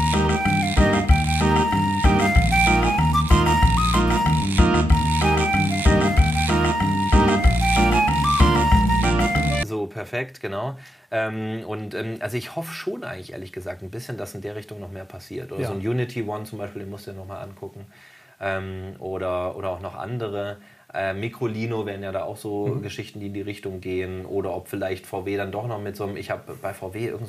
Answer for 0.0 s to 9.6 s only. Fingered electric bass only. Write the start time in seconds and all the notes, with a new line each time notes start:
Already playing: D#2
0.45 G2
0.77 G2
1.09 D#2
1.73 G2
2.04 G2
2.36 A#1
2.98 D#2
3.31 D#2
3.62 A#1
4.26 D#2
4.42 G2
4.58 F2
4.74 D#2
4.90 D#2
5.54 G2
5.86 G2
6.17 D#2
6.81 G2
7.12 G2
7.44 A#1
8.07 D2
8.40 D2
8.72 A#1
9.35 D2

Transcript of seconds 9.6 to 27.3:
So, perfekt, genau. Ähm, und ähm, also ich hoffe schon eigentlich, ehrlich gesagt, ein bisschen, dass in der Richtung noch mehr passiert. Oder ja. so ein Unity One zum Beispiel, den musst du dir nochmal angucken. Ähm, oder, oder auch noch andere. Äh, Microlino wären ja da auch so mhm. Geschichten, die in die Richtung gehen. Oder ob vielleicht VW dann doch noch mit so einem, ich habe bei VW irgend